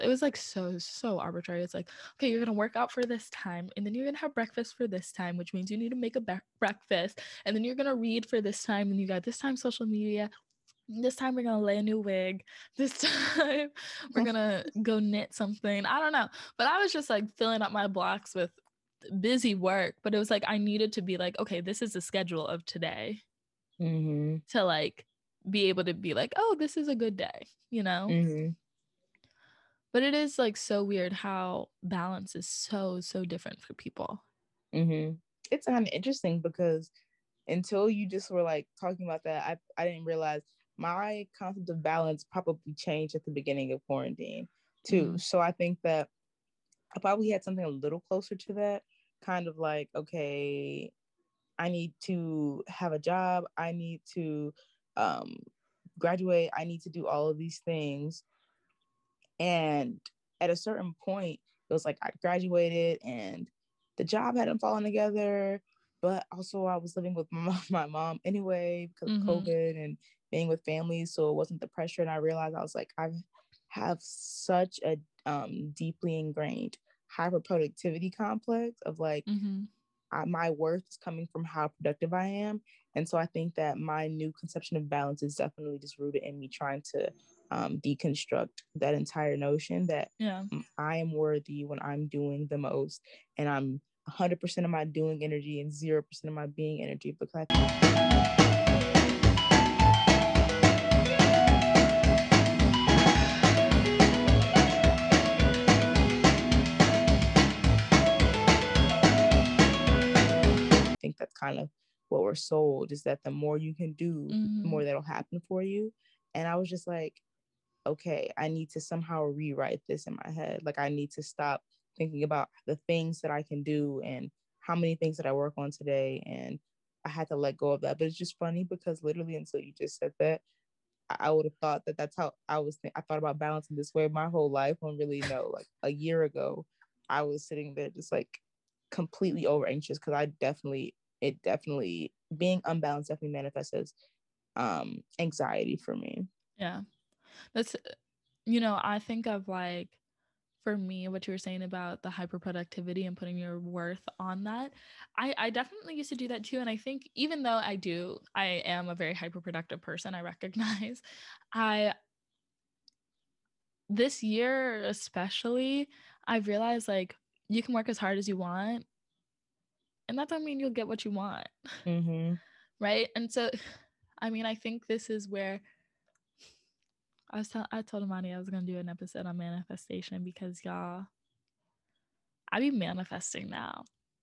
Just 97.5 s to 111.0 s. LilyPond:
<<
  \new Staff \with { instrumentName = "Clean electric guitar" } { \time 4/4 \key e \major \tempo 4 = 214 b''8 gis''8 fis''8 gis''8 fis''8 e''8 fis''8 e''8 | cis''8 b'4 r4 b''8 a''8 g''8 | a''8 g''8 e''8 g''8 e''8 b'8 e''8 e''8 | r8 cis''8 e''8 fis''8 gis''8 e''4.~ |
e''8 r2 b''8 gis''8 gis''8 | r4. cis''8 b'8 gis'4 b'8 | cis''8 e''8 fis''8 e''8 e''4 cis''8 cis''8 | b'4. b'8 gis'4. r8 |
r1 | r4. cis''8 b'8 a'4 b'8 | cis''8 e''8 fis''8 e''8 e''4 cis''8 cis''8 | b'4. b'8 gis'4. r8 | }
  \new Staff \with { instrumentName = "Steel-string acoustic guitar" } { \time 4/4 \key e \major << { r4 <e gis b e'>8 <b e'>8 r2 | r4 <fis b dis' fis'>8 <dis' fis'>8 r4 <fis b dis' fis'>8 <dis' fis'>8 | r4 <e a cis' e'>8 <cis' e'>8 r2 | r4 <e gis b e'>8 <b e'>8 r4 <e gis b e'>4 |
r4 <e gis b e'>8 <b e'>8 r4 <e gis b e'>8 <b e'>8 | r4 <e gis b e'>8 <b e'>8 r4 <e gis b e'>8 <b e'>8 | r4 <e a cis' e'>8 <cis' e'>8 r4 <e a cis' e'>8 <cis' e'>8 | r4 <e gis b e'>8 <b e'>8 r4 <e gis b e'>8 <b e'>8 |
r4 <e gis b e'>8 <b e'>8 r2 | r4 <e a cis' e'>8 <cis' e'>8 r2 | r4 <e gis b e'>4 r4 <e gis b e'>8 <b e'>8 | r4 <e gis b e'>8 <b e'>8 r4 <e gis b e'>8 <b e'>8 | } \\ { e,2 r4 a,4 | b,2 fis,2 | a,2 gis,4 fis,4 | e,2 b,2 |
e,2 b,2 | e,2 b,2 | a,2 e,2 | e,2 b,2 |
e,2 fis,4 gis,4 | a,2 gis,4 fis,4 | e,2 b,2 | e,2 b,2 | } >> }
  \new Staff \with { instrumentName = "Upright bass" } { \clef bass \time 4/4 \key e \major e,,8 r8 gis,,8 r8 b,,8 r8 a,,8 r8 | b,,8 r8 dis,8 r8 fis,8 r8 b,,8 r8 | a,,8 r8 cis,8 r8 e,8 r8 fis,8 r8 | e,,8 r8 gis,,8 r8 b,,8 r8 cis,8 r8 |
e,,8 r8 gis,,8 r8 b,,8 r8 cis,8 r8 | e,,8 r8 gis,,8 r8 b,,8 r8 cis,8 r8 | a,,8 r8 cis,8 r8 e,8 r8 dis,8 r8 | e,,8 r8 gis,,8 r8 b,,8 r8 cis,8 r8 |
e,,8 r8 gis,,8 r8 b,,8 r8 cis,8 r8 | a,,8 r8 cis,8 r8 e,8 r8 d,8 r8 | e,,8 r8 gis,,8 r8 b,,8 r8 cis,8 r8 | e,,8 r8 gis,,8 r8 b,,8 r8 cis,8 r8 | }
  \new DrumStaff \with { instrumentName = "Drums" } \drummode { \time 4/4 <bd cymr>8 cymr8 <cymr sn>8 cymr8 <bd cymr>8 cymr8 <cymr sn>8 cymr8 | <bd cymr>8 cymr8 <cymr sn>8 cymr8 <bd cymr sn>8 cymr8 <cymr sn>8 cymr8 | <bd cymr>8 cymr8 <cymr sn>8 cymr8 <bd cymr sn>8 cymr8 <cymr sn>8 cymr8 | <bd cymr>8 cymr8 <cymr sn>8 <cymr sn>8 <bd cymr>8 cymr8 <cymr sn>8 cymr8 |
<bd cymr>8 cymr8 <cymr sn>8 cymr8 <bd cymr>8 cymr8 \tuplet 3/2 { sn8 sn8 sn8 } | <cymc bd>8 cymr8 <cymr sn>8 cymr8 <bd cymr>8 cymr8 <cymr sn>8 cymr8 | <bd cymr>8 cymr8 <cymr sn>8 <cymr sn>8 <bd cymr>8 cymr8 <cymr sn>8 cymr8 | <bd cymr>8 cymr8 <cymr sn>8 cymr8 <bd cymr>8 cymr8 <cymr sn>8 cymr8 |
<bd cymr>8 cymr8 <cymr sn>8 <cymr sn>8 <bd cymr>8 <bd cymr>8 <cymr sn>8 cymr8 | <bd cymr>8 cymr8 <cymr sn>8 cymr8 <bd cymr>8 cymr8 <cymr sn>8 cymr8 | <bd cymr>8 cymr8 <cymr sn>8 <cymr sn>8 <bd cymr>8 cymr8 <cymr sn>8 cymr8 | <bd cymr>8 cymr8 <cymr sn>8 cymr8 <bd cymr>8 cymr8 <cymr sn>8 cymr8 | }
>>